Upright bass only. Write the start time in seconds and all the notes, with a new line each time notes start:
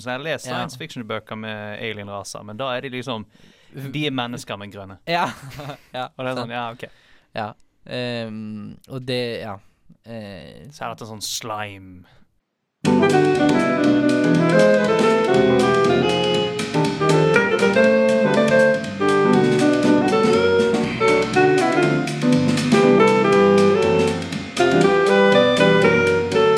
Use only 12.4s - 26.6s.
12.84 G1
13.24 muted upright bass stroke
13.34 D2
13.68 B1
13.76 A#1
13.85 B1
14.33 E2
14.84 A1
15.24 muted upright bass stroke
15.34 E1
15.74 muted upright bass stroke
15.84 F1
16.34 A#1
16.60 A#2
16.85 D#2
17.34 A#1
17.66 D#2
17.75 E2
17.84 A1
18.09 C#2
18.34 D2
18.73 A1
18.84 G1
19.33 B1
19.83 D2
20.16 A2
20.24 C#3
20.33 F#2
20.58 A#1
20.83 B1
21.33 F#1
21.83 D2
22.32 G1
22.82 C2
23.32 G2
23.72 muted upright bass stroke
23.82 F#2
24.32 F2
24.82 E2
25.32 B1
25.82 F#1
26.31 D2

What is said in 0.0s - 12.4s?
Så jeg leser Ja. science fiction-bøker med alien-raser, men da er de liksom De er mennesker, men grønne. Ja. ja, Og det er sant. sånn, ja, ok. ja. Um, og det Ja. Uh, Så er dette en sånn slime